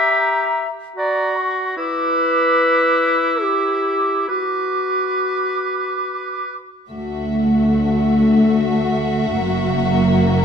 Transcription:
Already playing: oboe G4, clarinet E5, flute section A#5
0.96 oboe F#4, clarinet D5, flute section A#5
1.37 flute section C#6
1.77 oboe E4, clarinet B4, flute section D6
3.42 clarinet G4, flute section D6
4.28 clarinet F#4, oboe B4, flute section D6
6.91 double bass section D2, cello section D2, viola section A3, violin section F#4 E5
9.39 double bass section F#1, cello section F#2, viola section A#3

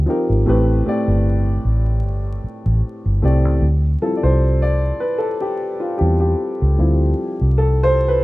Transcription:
0.06 grand piano F3 C4 D#4 G4 A#4
0.30 fingered electric bass G#1
0.46 fingered electric bass A1, grand piano A2 A3 C4 G4 B4
0.85 grand piano A2 A3 C4 G4 D5, muted fingered electric bass stroke
1.08 fingered electric bass G1
1.65 fingered electric bass A1
2.05 fingered electric bass G1
2.44 muted fingered electric bass stroke
2.66 fingered electric bass A1
3.06 fingered electric bass G1
3.22 fingered electric bass C2, grand piano A2 A3 C4 G4 D5
3.45 fingered electric bass C#2
3.61 fingered electric bass D2
4.02 grand piano F3 G3 C4 E4 A4
4.17 grand piano D5
4.23 fingered electric bass C2, grand piano C5
4.62 grand piano D5
5.00 grand piano B4
5.18 grand piano A4
5.41 grand piano G4
5.80 grand piano F4
5.98 fingered electric bass E2, grand piano G3 C4 E4 F4 G4
6.20 grand piano G4
6.62 fingered electric bass C#2
6.78 fingered electric bass D2, grand piano F3 G3 C4 E4
7.41 fingered electric bass C2
7.58 grand piano A4
7.83 grand piano C5
8.08 grand piano B4

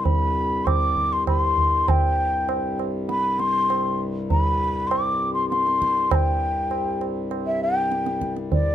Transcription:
Already playing: harmonium C2 G2
0.04 bansuri B5, tabla tin, tabla ge
0.66 bansuri D6, tabla na, tabla ge
0.97 tabla ge
1.13 bansuri C6
1.27 bansuri B5, tabla na, tabla ge
1.39 bansuri C6
1.58 tabla ge
1.88 bansuri G5, tabla na, tabla ge
2.49 tabla na
2.79 tabla na
3.09 bansuri B5, tabla te
3.39 bansuri C6, tabla te
3.70 tabla na
4.30 bansuri B5, tabla tin, tabla ge
4.88 bansuri D6, tabla na
5.34 bansuri C6
5.49 bansuri C6, tabla te
5.67 tabla te
5.82 tabla ke
5.97 tabla te
6.11 bansuri B5, tabla na, tabla ge
6.15 bansuri G5
6.71 tabla na
7.01 tabla na
7.31 tabla na
7.47 bansuri E5
7.63 bansuri G5
7.92 tabla te
8.06 tabla te
8.21 tabla ke
8.37 tabla te
8.52 bansuri D5, tabla tin, tabla ge

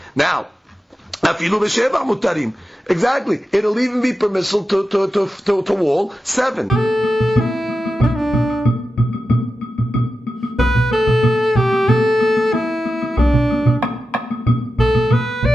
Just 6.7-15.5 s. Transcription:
6.71 taiko low-mid, taiko mid, taiko high, high woodblock
6.76 alto saxophone A4
7.03 taiko high, high woodblock
7.20 taiko low-mid, taiko mid, taiko high, high woodblock
7.36 taiko low-mid, taiko mid, taiko high, high woodblock
7.40 alto saxophone E4
7.69 taiko high, high woodblock
7.85 taiko high, high woodblock
8.01 alto saxophone D4, taiko, taiko low-mid, taiko mid, taiko high, high woodblock
8.07 alto saxophone E4
8.15 alto saxophone D4
8.33 taiko low-mid, taiko mid, taiko high, high woodblock
8.50 high woodblock
8.65 taiko low-mid, taiko mid, taiko high, high woodblock
8.97 taiko low-mid, taiko mid, taiko high, high woodblock
9.13 taiko high, high woodblock
9.30 taiko low-mid, taiko mid, taiko high, high woodblock
9.61 taiko high, high woodblock
9.78 taiko low-mid, taiko mid, taiko high, high woodblock
9.94 taiko low-mid, taiko mid, taiko high, high woodblock
10.27 taiko high, high woodblock
10.43 taiko high, high woodblock
10.58 alto saxophone B4, taiko, taiko high, high woodblock
10.75 taiko low-mid, taiko mid
10.91 alto saxophone A4, taiko high, high woodblock
11.07 taiko low-mid, taiko mid, high woodblock
11.23 taiko low-mid, taiko mid, taiko high, high woodblock
11.55 alto saxophone G4, taiko low-mid, taiko mid, taiko high, high woodblock
11.72 taiko high, high woodblock
11.88 alto saxophone A4, taiko low-mid, taiko mid, taiko high, high woodblock
12.20 taiko high, high woodblock
12.37 taiko high, high woodblock
12.52 alto saxophone E4, taiko high, high woodblock
12.85 taiko high, high woodblock
13.02 taiko high, high woodblock
13.17 alto saxophone D4, taiko, taiko high, high woodblock
13.33 taiko low-mid, taiko mid
13.50 taiko high, high woodblock
13.66 taiko low-mid, taiko mid, taiko high, high woodblock
13.82 taiko rim, taiko high, high woodblock
14.14 taiko rim, taiko high, high woodblock
14.30 taiko high, high woodblock
14.46 taiko low-mid, taiko mid, taiko high, high woodblock
14.78 alto saxophone A4, taiko, taiko low-mid, taiko mid, taiko high, high woodblock
14.95 taiko low-mid, taiko mid, taiko high, high woodblock
15.11 alto saxophone B4, taiko low-mid, taiko mid, taiko high, high woodblock
15.43 alto saxophone D5, taiko, taiko low-mid, taiko mid, taiko high

